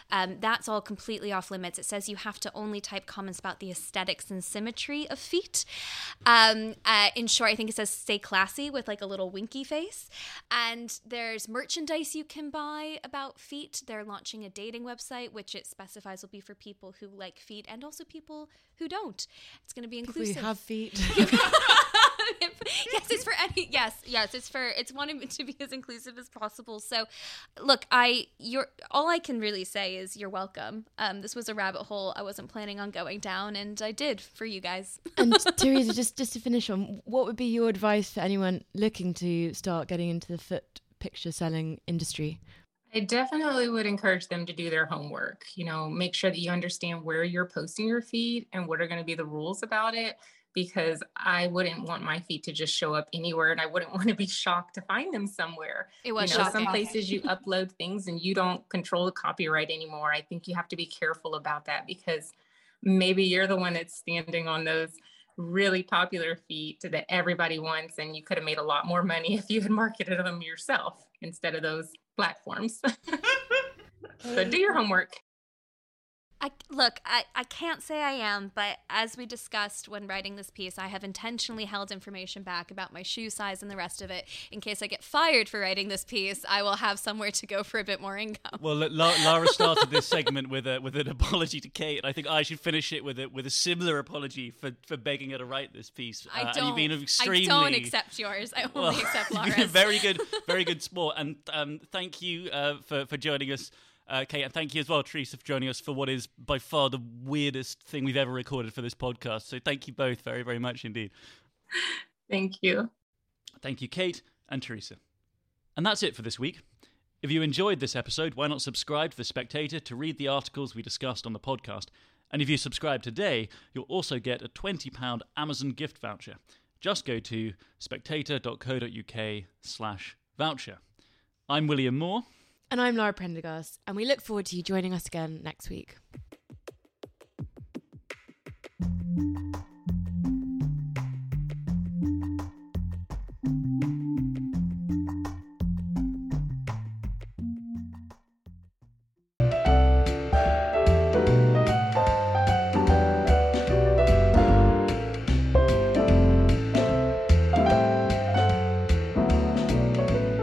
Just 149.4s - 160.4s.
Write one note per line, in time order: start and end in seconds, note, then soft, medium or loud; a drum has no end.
149.51 149.65 E5 medium
149.51 muted upright bass stroke soft
149.51 ride soft
149.65 150.05 C2 medium
149.65 150.43 A4 medium
149.65 150.33 D5 medium
149.65 150.34 F#5 medium
149.65 kick soft
149.65 ride medium
150.06 150.30 C#2 medium
150.06 kick soft
150.06 hi-hat pedal medium
150.06 ride medium
150.32 151.10 D5 medium
150.32 150.72 E5 medium
150.32 150.70 G5 medium
150.32 muted upright bass stroke soft
150.32 kick medium
150.32 crash medium
150.46 150.85 D2 medium
150.73 151.24 G4 medium
150.73 151.24 A4 medium
150.73 151.11 E5 loud
150.86 151.26 E2 medium
150.86 kick soft
150.86 hi-hat pedal medium
150.86 ride medium
151.13 151.65 G3 medium
151.13 151.65 A3 medium
151.13 151.65 D#4 medium
151.13 151.66 F#4 medium
151.13 151.51 B4 medium
151.13 ride soft
151.27 151.66 B2 medium
151.27 kick soft
151.27 ride medium
151.55 151.69 D#5 medium
151.66 152.06 A2 medium
151.66 151.95 F#5 medium
151.66 kick soft
151.66 hi-hat pedal soft
151.66 ride medium
151.92 152.36 A5 loud
151.92 ride soft
151.96 152.72 C5 medium
151.96 152.72 D#5 medium
152.06 152.46 G2 medium
152.06 kick soft
152.06 ride medium
152.35 152.49 G5 medium
152.47 152.87 F#2 medium
152.47 152.73 F#5 medium
152.47 kick soft
152.47 hi-hat pedal medium
152.47 ride medium
152.73 153.26 F#3 medium
152.73 153.25 G3 medium
152.73 153.25 B3 medium
152.73 153.26 D4 medium
152.73 152.80 A5 medium
152.73 ride soft
152.87 153.27 E2 medium
152.87 153.29 B4 medium
152.87 153.28 D5 medium
152.87 153.25 G5 medium
152.87 kick soft
152.87 ride medium
153.25 153.67 D2 medium
153.25 153.29 E5 medium
153.25 kick soft
153.25 hi-hat pedal soft
153.25 ride medium
153.29 153.97 B4 medium
153.29 153.68 D5 medium
153.29 153.70 F#5 medium
153.53 snare medium
153.53 ride soft
153.67 154.07 B1 medium
153.67 154.46 F#4 medium
153.67 153.97 G4 medium
153.67 153.84 D5 medium
153.67 kick soft
153.67 ride medium
153.86 153.95 D5 medium
153.98 154.47 G4 medium
153.98 154.47 B4 medium
153.98 154.34 E5 loud
154.07 154.47 F#1 medium
154.07 kick soft
154.07 hi-hat pedal medium
154.07 ride medium
154.33 154.85 G3 medium
154.33 154.86 A#3 medium
154.33 154.86 D4 medium
154.33 154.86 F4 medium
154.33 kick medium
154.33 crash medium
154.37 155.13 A4 medium
154.37 155.13 A#4 medium
154.37 155.12 F5 loud
154.48 154.73 G1 loud
154.74 muted upright bass stroke soft
154.88 155.27 A1 medium
154.88 kick soft
154.88 hi-hat pedal medium
154.88 ride medium
155.14 ride soft
155.27 155.67 C2 medium
155.27 kick soft
155.27 snare soft
155.27 ride medium
155.55 155.95 E4 medium
155.55 156.07 G4 medium
155.55 155.92 C5 medium
155.55 kick medium
155.68 156.07 G1 medium
155.68 kick soft
155.68 hi-hat pedal medium
155.68 ride medium
155.94 156.46 G3 medium
155.94 156.47 A3 medium
155.94 156.47 C4 medium
155.94 156.47 E4 medium
155.94 156.73 A4 medium
155.94 156.46 D5 medium
155.94 ride soft
156.08 156.48 F1 loud
156.08 kick soft
156.08 ride medium
156.49 156.88 A1 medium
156.49 kick soft
156.49 hi-hat pedal soft
156.49 ride medium
156.74 157.25 E5 medium
156.74 snare medium
156.74 ride medium
156.78 157.53 A4 medium
156.78 157.53 C5 medium
156.89 157.13 C2 medium
157.15 muted upright bass stroke soft
157.29 157.68 E2 loud
157.29 kick soft
157.29 hi-hat pedal medium
157.29 ride medium
157.53 158.07 G3 medium
157.53 158.07 A3 medium
157.53 158.07 C4 medium
157.53 157.69 F5 loud
157.53 ride soft
157.57 158.08 E4 medium
157.66 158.08 A2 medium
157.66 158.26 G5 loud
157.66 kick soft
157.66 ride medium
157.71 158.36 C5 medium
157.71 158.46 E5 medium
158.09 158.48 G2 medium
158.09 kick soft
158.09 hi-hat pedal medium
158.09 ride medium
158.28 158.36 F5 medium
158.34 159.13 C5 medium
158.34 159.11 F#5 loud
158.34 snare soft
158.38 159.13 A4 medium
158.49 158.88 F#2 medium
158.49 kick soft
158.49 ride medium
158.89 159.14 E2 medium
158.89 kick soft
158.89 hi-hat pedal medium
158.89 ride medium
159.15 159.66 D2 medium
159.15 159.67 F#3 medium
159.15 159.67 A3 medium
159.15 159.67 B3 medium
159.15 159.67 E4 medium
159.15 muted upright bass stroke soft
159.29 159.68 D2 medium
159.29 kick soft
159.29 ride medium
159.56 snare soft
159.69 160.08 B1 medium
159.69 160.30 F#3 soft
159.69 160.30 A3 soft
159.69 160.31 B3 soft
159.69 160.31 E4 medium
159.69 kick soft
159.69 hi-hat pedal medium
159.69 ride medium
159.74 159.97 D5 medium
159.94 ride soft
159.98 160.10 C#5 medium
160.08 160.42 A1 medium
160.08 kick soft
160.08 ride medium
160.14 160.37 B4 medium
160.39 160.42 A4 medium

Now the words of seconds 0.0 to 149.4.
Um, that's all completely off limits. It says you have to only type comments about the aesthetics and symmetry of feet. Um, uh, in short, I think it says stay classy with like a little winky face. And there's merchandise you can buy about feet. They're launching a dating website, which it specifies will be for people who like feet and also people who don't. It's going to be inclusive. We have feet. yes, any. Yes, yes, it's for. It's wanting to be as inclusive as possible. So, look, I you're all I can really say is you're welcome. Um, this was a rabbit hole I wasn't planning on going down, and I did for you guys. and Teresa, just just to finish on, what would be your advice for anyone looking to start getting into the foot picture selling industry? I definitely would encourage them to do their homework. You know, make sure that you understand where you're posting your feed and what are going to be the rules about it. Because I wouldn't want my feet to just show up anywhere, and I wouldn't want to be shocked to find them somewhere. It was you know, shocking. some places you upload things and you don't control the copyright anymore. I think you have to be careful about that because maybe you're the one that's standing on those really popular feet that everybody wants, and you could have made a lot more money if you had marketed them yourself instead of those platforms. so do your homework. I look, I, I can't say I am, but as we discussed when writing this piece, I have intentionally held information back about my shoe size and the rest of it. In case I get fired for writing this piece, I will have somewhere to go for a bit more income. Well, La- Lara started this segment with a with an apology to Kate, and I think I should finish it with a with a similar apology for, for begging her to write this piece. I Uh, don't. and you've been extremely. I don't accept yours. I only Well, accept been very good, very good sport, and um, thank you uh, for for joining us. Uh, Kate, and thank you as well, Teresa, for joining us for what is by far the weirdest thing we've ever recorded for this podcast. So thank you both very, very much indeed. Thank you. Thank you, Kate and Teresa. And that's it for this week. If you enjoyed this episode, why not subscribe to The Spectator to read the articles we discussed on the podcast? And if you subscribe today, you'll also get a £20 Amazon gift voucher. Just go to spectator.co.uk slash voucher. I'm William Moore. And I'm Lara Prendergast, and we look forward to you joining us again next week.